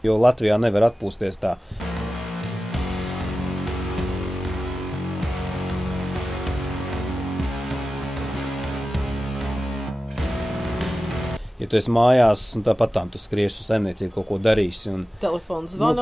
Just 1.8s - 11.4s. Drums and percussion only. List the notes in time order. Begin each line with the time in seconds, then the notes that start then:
1.81 floor tom
1.97 floor tom
2.44 mid tom
2.74 kick, floor tom, crash
3.21 floor tom
3.67 floor tom
3.98 kick, floor tom, mid tom
4.45 floor tom
5.23 kick, floor tom
5.70 floor tom
6.16 floor tom
6.47 kick, floor tom, mid tom
6.93 floor tom
7.40 kick
7.71 floor tom
8.17 floor tom
8.64 floor tom
8.94 kick, floor tom, mid tom
9.41 floor tom
10.18 kick, floor tom
10.65 floor tom
10.81 snare
11.11 floor tom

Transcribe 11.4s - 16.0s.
Ja tu esi mājās, un tāpat tam tu skrieši uz saimniecību, kaut ko darīsi. Un, telefons zvana.